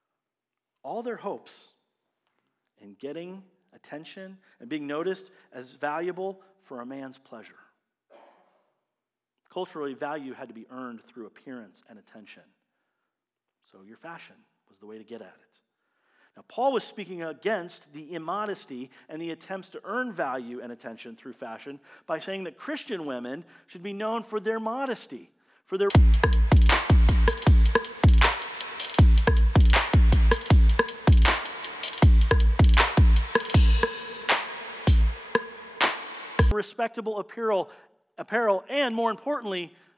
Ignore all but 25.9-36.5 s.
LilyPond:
\new DrumStaff \with { instrumentName = "Drums" } \drummode { \time 4/4 \tempo 4 = 158 <hh bd>8 hh16 <bd ss>16 hh8 <hh bd>32 hh32 hh32 hh32 <hc hh>8 <hh bd>8 <hh bd>8 <hho ss>32 hh32 hh32 hh32 | <hh bd cymr>8 hh16 ss16 hh8 <hh bd>32 hh32 hh32 hh32 <hc hh>8 hh8 hh8 hho32 hh32 hh32 hh32 | <hh bd cymr>8 hh16 <bd ss>16 hh8 <hh bd>32 hh32 hh32 hh32 <hc hh>8 <hh bd>8 <hh bd>8 <hho ss>32 hh32 hh32 hh32 | <hh bd cymr>8 hh16 ss16 hh8 <hh bd>32 hh32 hh32 hh32 <hc hh>8 hh8 hh8 hho32 hh32 hh32 hh32 |
<hh bd cymr>8 hh16 <bd ss>16 hh8 <hh bd>32 hh32 hh32 hh32 <hc hh>8 <hh bd>8 hh8 <hh ss>32 hh32 hh32 hh32 | <cymc bd>8. ss16 r4 hc4 r8 <hho bd>8 | r8. ss16 r4 hc4 r8 <hho bd ss>8 | }